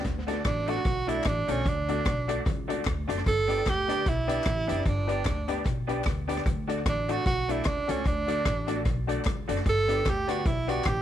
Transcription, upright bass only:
0.05 D2
0.45 A1
0.85 B1
1.26 A1
1.48 B1
1.66 D2
2.06 B1
2.46 C#2
2.87 D2
3.08 F#1
3.26 G1
3.67 D2
4.07 B1
4.46 A1
4.69 F#1
4.86 G1
5.26 D2
5.66 B1
6.06 D2
6.46 D2
6.86 A1
7.26 B1
7.66 C#2
7.89 C#2
8.06 D2
8.46 A1
8.86 B1
9.26 C#2
9.49 F#1
9.66 G1
10.06 D2
10.46 B1
10.86 A1

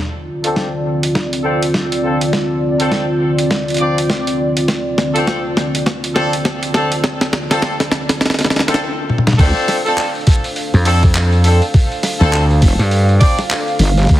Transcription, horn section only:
0.44 C4 D4 F4 A4
1.44 C4 D4 F4 A4
2.03 C4 D4 F4 A4
2.79 C4 D4 F4 A4
3.80 C4 D4 F4 D5
5.15 C4 D4 F4 A4
6.15 C4 D4 F4 A4
6.74 C4 D4 F4 A4
7.50 C4 D4 F4 A4
8.68 C4 D4 F4 A4
9.38 C4 D4 F4 A4
9.85 C4 D4 F4 A4
10.85 C4 D4 F4 A4
11.44 C4 D4 F4 A4
12.20 C4 D4 F4 A4
13.20 C4 D4 F4 D5

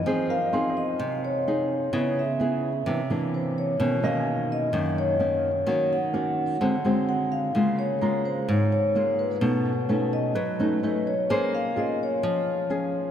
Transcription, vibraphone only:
Already playing: D#5
0.30 F5
0.77 D#5
1.25 C#5
1.95 C#5
2.19 E5
3.34 C5
3.58 C#5
4.05 F5
4.52 D#5
4.98 C#5
5.70 C#5
5.93 F#5
7.09 F#5
7.32 F5
7.79 C#5
8.25 C5
8.49 C#5
8.72 C#5
9.19 B4
9.90 B4
10.13 D#5
10.84 B4
11.07 C#5
11.55 F5
11.79 D#5
12.03 C#5

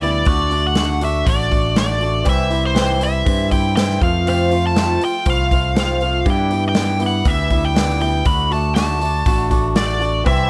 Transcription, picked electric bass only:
Already playing: D2
0.26 D2
1.27 A1
2.26 C2
3.27 G2
4.02 F2
5.27 C2
6.26 G2
7.25 D2
8.26 D2
9.26 A1
10.26 C2

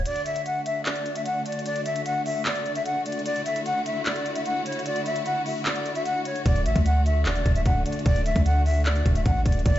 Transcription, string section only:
0.06 D3 A3 D4 F#4
3.26 E4
6.46 D3 A3 D4
9.66 E4 F#4

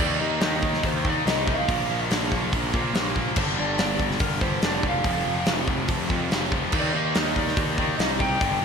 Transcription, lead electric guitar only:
0.00 D5
0.20 D#5
0.44 D#5
0.86 C5
1.09 D5
1.27 D#5
1.48 F5
2.06 D#5
3.38 C5
3.59 D5
3.78 D5
4.20 A#4
4.41 C5
4.64 D5
4.88 F5
6.79 D5
6.96 D#5
7.19 D#5
7.38 D5
7.79 D5
7.97 D#5
8.20 G5

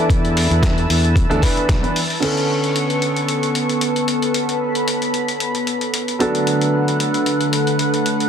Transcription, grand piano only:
Already playing: E3 B3 D4 A4
1.29 E3 B3 D4 A4
1.42 E3 B3 D4 B4
1.82 E3 B3 D4 B4
2.20 D3 B3 C#4 A4
6.19 F#3 B3 D4 A4

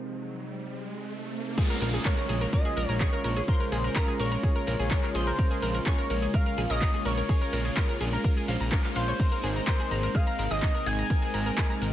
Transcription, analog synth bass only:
1.82 A#1
2.29 A#1
2.77 A#1
2.89 A#1
3.24 A#1
3.72 A#1
4.20 A#1
4.67 A#1
4.79 A#1
5.15 A#1
5.62 A#1
6.10 A#1
6.58 A#1
6.70 A#1
7.05 A#1
7.53 A#1
8.01 A#1
8.48 A#1
8.60 A#1
8.96 A#1
9.43 G#1
9.91 G#1
10.39 G#1
10.51 G#1
10.86 G#1
11.34 G#1
11.82 G#1

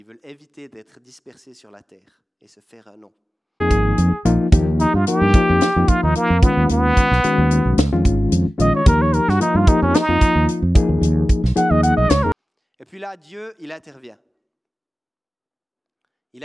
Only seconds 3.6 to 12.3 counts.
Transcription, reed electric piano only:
Already playing: F3 A#3 D#4 G#4
4.25 F3 A#3 D#4 F4
4.52 F3 A#3 D#4 G4
5.08 F3 A#3 D#4 A#4
5.35 F3 A#3 D#4 G4
5.77 F3 A#3 D#4 F4
6.43 D#3 G#3 C#4 F4
7.24 D#3 G#3 C#4 F#4
7.93 D#3 G#3 C#4 F4
8.58 D#3 G#3 C#4 F4
8.86 F3 A#3 D#4 G4
9.41 F3 A#3 D#4 F4
9.67 F3 A#3 D#4 G4
10.09 F3 A#3 D#4 F4
10.75 F3 A#3 D#4 G#4
11.56 F3 A#3 D#4 G#4
12.24 F3 A#3 D#4 G#4

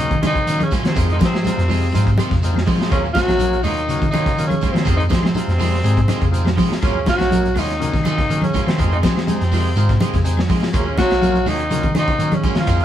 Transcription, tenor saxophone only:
Already playing: D#4
0.27 D#4
0.63 C#4
0.88 C4
1.12 D#4
1.25 C4
2.92 C#4
3.13 F#4
3.64 D#4
4.11 D#4
4.47 C#4
4.72 C4
4.97 D#4
5.11 C4
6.85 C#4
7.09 F#4
7.59 D#4
8.07 D#4
8.44 C#4
8.68 C4
8.93 D#4
9.05 C4
10.75 C#4
10.98 F#4
11.48 D#4
11.99 D#4
12.35 C#4
12.59 F4

